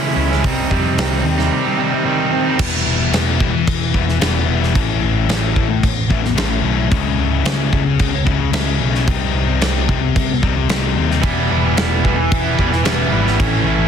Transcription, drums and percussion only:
0.32 snare
0.44 kick, open hi-hat
0.71 kick
0.98 snare, open hi-hat
1.39 snare
2.59 kick, crash
3.13 snare, crash
3.40 kick
3.68 kick, crash
3.94 kick
4.09 snare
4.21 snare, crash
4.63 snare
4.75 kick, crash
5.29 snare, crash
5.56 kick
5.83 kick, crash
6.10 kick
6.25 snare
6.38 snare, crash
6.91 kick, crash
7.45 snare, crash
7.73 kick
7.99 kick, crash
8.27 kick
8.53 snare, crash
8.95 snare
9.08 kick, crash
9.61 snare, crash
9.89 kick
10.16 kick, crash
10.43 kick
10.69 snare, crash
11.11 snare
11.23 kick, crash
11.77 snare, crash
12.05 kick
12.32 kick, crash
12.59 kick
12.73 snare
12.85 snare, crash
13.27 snare
13.40 kick, crash

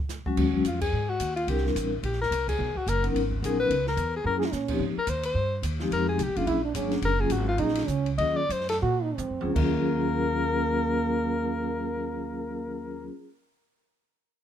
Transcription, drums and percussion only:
0.09 snare, hi-hat pedal
0.26 kick
0.37 kick, crash
0.54 kick
0.65 hi-hat pedal, ride
0.81 kick, crash
1.20 kick, hi-hat pedal, ride
1.37 ride
1.48 kick, ride
1.58 snare
1.66 snare
1.76 kick, hi-hat pedal, ride
2.03 kick, ride
2.13 snare
2.23 snare
2.31 kick, hi-hat pedal, ride
2.48 kick, crash
2.76 kick
2.87 kick, hi-hat pedal, ride
3.04 ride
3.15 kick, ride
3.31 kick
3.43 kick, hi-hat pedal, ride
3.70 kick, ride
3.87 snare
3.97 kick, hi-hat pedal, ride
4.42 snare
4.52 snare, hi-hat pedal
4.68 kick, crash
5.07 kick, hi-hat pedal, ride
5.23 ride
5.35 kick
5.63 kick, hi-hat pedal, ride
5.80 snare
5.91 kick, ride
6.19 kick, hi-hat pedal, ride
6.36 ride
6.47 kick, ride
6.75 kick, hi-hat pedal, ride
6.91 snare, ride
7.02 kick, ride
7.30 kick, hi-hat pedal, ride
7.58 kick, ride
7.68 snare
7.75 snare, ride
7.88 kick, hi-hat pedal
8.06 ride
8.18 kick, ride
8.50 kick, hi-hat pedal, ride
8.61 snare
8.69 snare, ride
8.82 kick
9.18 hi-hat pedal, high tom
9.41 high tom
9.56 kick, crash

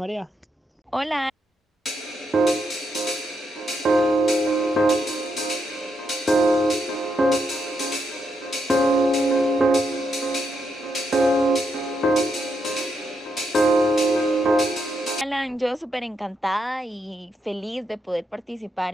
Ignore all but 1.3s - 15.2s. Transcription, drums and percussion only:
1.86 closed hi-hat
2.47 closed hi-hat
2.70 closed hi-hat
2.95 closed hi-hat
3.07 closed hi-hat
3.68 closed hi-hat
4.28 closed hi-hat
4.89 closed hi-hat
5.07 closed hi-hat
5.37 closed hi-hat
5.50 closed hi-hat
6.09 closed hi-hat
6.27 closed hi-hat
6.70 closed hi-hat
7.32 closed hi-hat
7.49 closed hi-hat
7.79 closed hi-hat
7.92 closed hi-hat
8.53 closed hi-hat
8.70 closed hi-hat
9.14 closed hi-hat
9.74 closed hi-hat
10.13 closed hi-hat
10.34 closed hi-hat
10.95 closed hi-hat
11.12 closed hi-hat
11.55 closed hi-hat
12.16 closed hi-hat
12.34 closed hi-hat
12.65 closed hi-hat
12.76 closed hi-hat
13.37 closed hi-hat
13.55 closed hi-hat
13.98 closed hi-hat
14.59 closed hi-hat
14.76 closed hi-hat
15.06 closed hi-hat

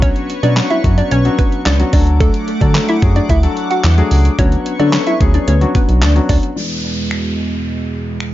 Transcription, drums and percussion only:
0.02 kick, closed hi-hat
0.16 closed hi-hat
0.30 closed hi-hat
0.43 closed hi-hat
0.57 snare, clap, closed hi-hat
0.70 closed hi-hat
0.84 kick, closed hi-hat
0.98 closed hi-hat
1.11 closed hi-hat
1.25 closed hi-hat
1.39 kick, closed hi-hat
1.52 closed hi-hat
1.66 snare, clap, closed hi-hat
1.80 closed hi-hat
1.93 kick, open hi-hat
2.07 closed hi-hat
2.21 kick, closed hi-hat
2.34 closed hi-hat
2.48 closed hi-hat
2.61 kick, closed hi-hat
2.75 snare, clap, closed hi-hat
2.88 closed hi-hat
3.02 kick, closed hi-hat
3.16 closed hi-hat
3.29 kick, closed hi-hat
3.43 closed hi-hat
3.57 closed hi-hat
3.71 closed hi-hat
3.84 snare, clap, closed hi-hat
3.98 closed hi-hat
4.11 open hi-hat
4.25 closed hi-hat
4.39 kick, closed hi-hat
4.52 closed hi-hat
4.66 closed hi-hat
4.80 closed hi-hat
4.93 snare, clap, closed hi-hat
5.07 closed hi-hat
5.21 kick, closed hi-hat
5.34 closed hi-hat
5.48 closed hi-hat
5.61 closed hi-hat
5.75 kick, closed hi-hat
5.89 closed hi-hat
6.02 snare, clap, closed hi-hat
6.16 closed hi-hat
6.29 kick, open hi-hat
6.43 closed hi-hat
7.11 finger snap
8.20 finger snap

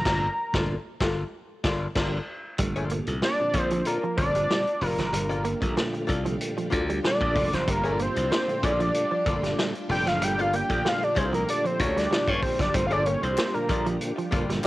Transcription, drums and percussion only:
0.05 kick, snare, crash
0.54 kick, snare
1.00 kick, snare
1.64 kick, snare
1.95 kick, snare, crash
2.58 kick, closed hi-hat
2.76 closed hi-hat
2.90 closed hi-hat
3.07 closed hi-hat
3.22 snare
3.53 kick, closed hi-hat
3.71 closed hi-hat
3.85 closed hi-hat
4.18 kick, closed hi-hat
4.35 closed hi-hat
4.50 snare
4.67 closed hi-hat
4.82 open hi-hat
4.99 snare, closed hi-hat
5.14 closed hi-hat
5.31 closed hi-hat
5.45 closed hi-hat
5.62 kick, closed hi-hat
5.77 snare
5.94 closed hi-hat
6.09 kick, closed hi-hat
6.26 closed hi-hat
6.41 closed hi-hat
6.58 closed hi-hat
6.72 kick, closed hi-hat
6.90 closed hi-hat
7.04 snare
7.21 kick
7.36 kick, open hi-hat
7.53 snare, closed hi-hat
7.68 kick, closed hi-hat
7.85 closed hi-hat
7.99 closed hi-hat
8.16 closed hi-hat
8.32 snare
8.49 closed hi-hat
8.63 kick, closed hi-hat
8.80 closed hi-hat
8.94 closed hi-hat
9.26 kick, closed hi-hat
9.44 snare, closed hi-hat
9.59 snare
9.75 closed hi-hat
9.90 open hi-hat
10.07 snare, closed hi-hat
10.22 closed hi-hat
10.39 closed hi-hat
10.53 closed hi-hat
10.70 kick, closed hi-hat
10.86 snare
11.03 closed hi-hat
11.16 kick, closed hi-hat
11.34 closed hi-hat
11.48 closed hi-hat
11.65 closed hi-hat
11.80 kick, closed hi-hat
11.97 snare, closed hi-hat
12.12 snare
12.28 kick, closed hi-hat
12.43 kick, open hi-hat
12.59 kick, snare, closed hi-hat
12.74 kick, closed hi-hat
12.91 closed hi-hat
13.06 closed hi-hat
13.23 closed hi-hat
13.38 snare, clap
13.55 closed hi-hat
13.69 kick, closed hi-hat
13.86 closed hi-hat
14.01 closed hi-hat
14.18 closed hi-hat
14.32 kick, closed hi-hat
14.50 snare, closed hi-hat

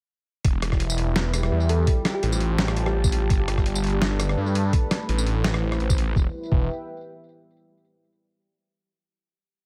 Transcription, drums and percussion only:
0.45 kick, closed hi-hat
0.62 cross-stick, closed hi-hat
0.72 kick, cross-stick
0.80 closed hi-hat
0.90 tambourine
0.98 closed hi-hat
1.16 snare, closed hi-hat
1.34 cross-stick, closed hi-hat, tambourine
1.43 cross-stick
1.69 closed hi-hat
1.87 kick, closed hi-hat
2.05 cross-stick, snare, closed hi-hat
2.23 closed hi-hat
2.32 tambourine
2.40 closed hi-hat
2.58 snare, closed hi-hat
2.68 cross-stick
2.77 closed hi-hat
2.86 cross-stick
3.04 kick, tambourine
3.12 closed hi-hat
3.30 kick, closed hi-hat
3.48 cross-stick, closed hi-hat
3.58 kick, cross-stick
3.66 closed hi-hat
3.75 tambourine
3.84 closed hi-hat
3.87 closed hi-hat
3.90 closed hi-hat
4.02 snare, closed hi-hat
4.20 cross-stick, closed hi-hat, tambourine
4.29 cross-stick
4.55 closed hi-hat
4.73 kick, closed hi-hat
4.91 cross-stick, snare, closed hi-hat
5.09 closed hi-hat
5.18 tambourine
5.27 closed hi-hat
5.44 snare, closed hi-hat
5.54 cross-stick
5.72 cross-stick
5.80 closed hi-hat
5.90 kick, tambourine
5.98 closed hi-hat
6.16 kick
6.52 kick

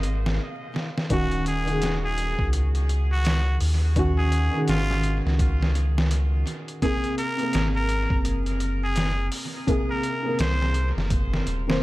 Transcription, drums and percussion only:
0.03 closed hi-hat
0.26 snare
0.76 snare
0.98 snare
1.10 kick, closed hi-hat
1.31 closed hi-hat
1.46 closed hi-hat
1.68 closed hi-hat
1.82 snare, closed hi-hat
2.18 closed hi-hat
2.39 kick
2.53 closed hi-hat
2.75 closed hi-hat
2.89 closed hi-hat
3.25 snare, closed hi-hat
3.61 open hi-hat
3.96 kick, closed hi-hat
4.32 closed hi-hat
4.68 snare, closed hi-hat
4.91 snare
5.03 closed hi-hat
5.27 snare
5.39 kick, closed hi-hat
5.63 snare
5.75 closed hi-hat
5.98 snare
6.11 closed hi-hat
6.47 closed hi-hat
6.68 closed hi-hat
6.82 kick, closed hi-hat
7.04 closed hi-hat
7.18 closed hi-hat
7.39 closed hi-hat
7.53 snare, closed hi-hat
7.89 closed hi-hat
8.10 kick
8.25 closed hi-hat
8.46 closed hi-hat
8.60 closed hi-hat
8.96 snare, closed hi-hat
9.32 open hi-hat
9.68 kick, closed hi-hat
10.03 closed hi-hat
10.39 snare, closed hi-hat
10.62 snare
10.74 closed hi-hat
10.98 snare
11.10 kick, closed hi-hat
11.34 snare
11.47 closed hi-hat
11.70 snare

